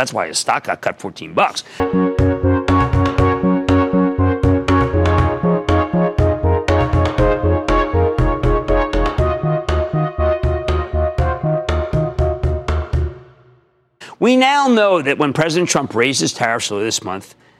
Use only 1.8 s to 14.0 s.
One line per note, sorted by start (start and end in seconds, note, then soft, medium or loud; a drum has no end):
1.93 2.04 F#3 loud
1.93 2.07 C#4 medium
1.93 2.07 F#4 medium
1.93 2.07 A#4 medium
1.93 2.07 C#5 loud
1.93 cajon slap soft
2.18 2.29 F#2 loud
2.18 2.32 C#4 medium
2.18 2.32 F#4 medium
2.18 2.32 A#4 medium
2.18 2.32 C#5 loud
2.18 cajon bass loud
2.43 2.54 F#2 loud
2.43 2.57 C#4 medium
2.43 2.57 F#4 medium
2.43 2.57 A#4 medium
2.43 2.57 C5 loud
2.43 cajon slap soft
2.68 2.79 F#2 loud
2.68 2.82 C#4 loud
2.68 2.82 F#4 loud
2.68 2.82 A#4 loud
2.68 2.82 C#5 loud
2.68 cajon slap loud
2.81 cajon bass medium
2.93 3.04 F#2 loud
2.93 3.07 C#4 medium
2.93 3.07 F#4 medium
2.93 3.07 A#4 medium
2.93 3.07 C#5 loud
2.93 cajon bass medium
3.06 cajon slap loud
3.18 3.29 F#2 loud
3.18 3.32 C#4 loud
3.18 3.32 F#4 loud
3.18 3.32 A#4 loud
3.18 3.32 C#5 loud
3.18 cajon bass loud
3.43 3.54 F#3 loud
3.43 3.57 C#4 medium
3.43 3.57 F#4 medium
3.43 3.57 A#4 medium
3.43 3.57 C#5 loud
3.43 cajon slap soft
3.68 3.79 F#2 loud
3.68 3.82 C#4 loud
3.68 3.82 F#4 loud
3.68 3.82 A#4 loud
3.68 3.82 C#5 loud
3.68 cajon slap loud
3.93 4.04 F#3 loud
3.93 4.07 C#4 medium
3.93 4.07 F#4 medium
3.93 4.07 A#4 medium
3.93 4.07 C#5 loud
3.93 cajon slap soft
4.18 4.29 F#2 loud
4.18 4.32 C#4 medium
4.18 4.32 F#4 medium
4.18 4.32 A#4 medium
4.18 4.32 C5 loud
4.18 cajon slap soft
4.43 4.54 F#2 loud
4.43 4.57 C#4 medium
4.43 4.57 F#4 medium
4.43 4.57 A#4 medium
4.43 4.57 C#5 loud
4.43 cajon bass medium
4.68 4.79 F#2 loud
4.68 4.82 C#4 loud
4.68 4.82 F#4 loud
4.68 4.82 A#4 loud
4.68 4.82 C#5 loud
4.68 cajon slap loud
4.81 cajon bass medium
4.93 5.26 F2 loud
4.93 5.33 D#4 medium
4.93 5.33 F4 medium
4.93 5.33 G#4 medium
4.93 5.33 C#5 loud
4.93 cajon slap soft
5.06 cajon slap loud
5.18 cajon bass loud
5.43 5.54 F3 loud
5.43 5.57 D#4 medium
5.43 5.57 F4 medium
5.43 5.57 G#4 medium
5.43 5.57 C#5 loud
5.43 cajon slap soft
5.68 5.79 F2 loud
5.68 5.82 D#4 loud
5.68 5.82 F4 loud
5.68 5.82 G#4 loud
5.68 5.82 C#5 loud
5.68 cajon slap loud
5.93 6.04 F3 loud
5.93 6.07 D#4 medium
5.93 6.07 F4 medium
5.93 6.07 G#4 medium
5.93 6.07 C#5 loud
5.93 cajon slap soft
6.18 6.29 F2 loud
6.18 6.32 D#4 medium
6.18 6.32 F4 medium
6.18 6.32 G#4 medium
6.18 6.32 D#5 loud
6.18 cajon bass loud
6.43 6.54 F2 loud
6.43 6.57 D#4 medium
6.43 6.57 F4 medium
6.43 6.57 G#4 medium
6.43 6.57 A#4 loud
6.43 cajon slap soft
6.68 6.79 F2 loud
6.68 6.82 D#4 loud
6.68 6.82 F4 loud
6.68 6.82 G#4 loud
6.68 6.82 C#5 loud
6.68 cajon slap loud
6.81 cajon bass medium
6.93 7.04 F2 loud
6.93 7.07 D#4 medium
6.93 7.07 F4 medium
6.93 7.07 G#4 medium
6.93 7.07 C#5 medium
6.93 cajon bass loud
7.05 cajon slap loud
7.18 7.29 F1 loud
7.18 7.32 D#4 loud
7.18 7.32 F4 loud
7.18 7.32 G#4 loud
7.18 7.32 C5 loud
7.18 cajon bass loud
7.43 7.54 F2 loud
7.43 7.57 D#4 medium
7.43 7.57 F4 medium
7.43 7.57 G#4 medium
7.43 7.57 C#5 loud
7.43 cajon slap soft
7.68 7.79 F1 loud
7.68 7.82 D#4 loud
7.68 7.82 F4 loud
7.68 7.82 G#4 loud
7.68 7.82 C#5 loud
7.68 cajon slap loud
7.93 8.04 F2 loud
7.93 8.07 D#4 medium
7.93 8.07 F4 medium
7.93 8.07 G#4 medium
7.93 8.07 A#4 loud
7.93 cajon slap soft
8.18 8.29 F1 loud
8.18 8.32 D#4 medium
8.18 8.32 F4 medium
8.18 8.32 G#4 medium
8.18 8.32 C#5 loud
8.18 cajon bass loud
8.43 8.54 F1 loud
8.43 8.57 D#4 medium
8.43 8.57 F4 medium
8.43 8.57 G#4 medium
8.43 8.57 C#5 medium
8.43 cajon bass medium
8.68 8.79 F1 loud
8.68 8.82 D#4 loud
8.68 8.82 F4 loud
8.68 8.82 G#4 loud
8.68 8.82 C#5 loud
8.68 cajon slap medium
8.93 9.04 F1 loud
8.93 9.07 D#4 medium
8.93 9.07 F4 medium
8.93 9.07 G#4 medium
8.93 9.07 C#5 loud
8.93 cajon slap loud
9.06 cajon slap loud
9.18 9.29 D#2 loud
9.18 9.32 F4 loud
9.18 9.32 F#4 loud
9.18 9.32 D#5 loud
9.18 cajon bass loud
9.43 9.54 D#3 loud
9.43 9.57 F4 medium
9.43 9.57 F#4 medium
9.43 9.57 D#5 medium
9.68 9.79 D#2 loud
9.68 9.82 F4 medium
9.68 9.82 F#4 medium
9.68 9.82 D#5 medium
9.68 cajon slap loud
9.93 10.04 D#3 loud
9.93 10.07 F4 medium
9.93 10.07 F#4 medium
9.93 10.07 D#5 loud
10.18 10.29 D#2 loud
10.18 10.32 F4 loud
10.18 10.32 F#4 loud
10.18 10.32 D#5 loud
10.43 10.54 D#2 loud
10.43 10.57 F4 medium
10.43 10.57 F#4 medium
10.43 10.57 D#5 medium
10.43 cajon bass medium
10.68 10.79 D#2 loud
10.68 10.82 F4 medium
10.68 10.82 F#4 medium
10.68 10.82 D#5 loud
10.68 cajon slap loud
10.93 11.04 D#2 loud
10.93 11.07 F4 medium
10.93 11.07 F#4 medium
10.93 11.07 D#5 medium
11.18 11.29 D#2 medium
11.18 11.32 F4 loud
11.18 11.32 F#4 loud
11.18 11.32 C5 loud
11.18 cajon bass loud
11.43 11.54 D#3 loud
11.43 11.57 F4 medium
11.43 11.57 F#4 medium
11.43 11.57 D#5 medium
11.68 11.79 D#2 loud
11.68 11.82 F4 medium
11.68 11.83 F#4 medium
11.68 11.82 D#5 medium
11.68 cajon slap loud
11.93 12.04 D#3 loud
11.93 12.07 F4 medium
11.93 12.07 F#4 medium
11.93 12.07 D#5 medium
11.93 cajon bass medium
12.18 12.29 D#2 loud
12.18 12.32 F4 loud
12.18 12.32 F#4 loud
12.18 12.32 D#5 loud
12.18 cajon bass medium
12.43 12.54 D#2 loud
12.43 12.57 F4 medium
12.43 12.58 F#4 medium
12.43 12.58 D#5 medium
12.43 cajon bass medium
12.68 12.79 D#2 loud
12.68 12.82 F4 medium
12.68 12.82 F#4 medium
12.68 12.82 D#5 loud
12.68 cajon slap loud
12.93 13.04 D#2 loud
12.93 13.07 F4 medium
12.93 13.07 F#4 medium
12.93 13.07 D#5 medium
12.93 cajon bass medium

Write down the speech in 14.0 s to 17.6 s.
We now know that when President Trump raised his tariffs earlier this month,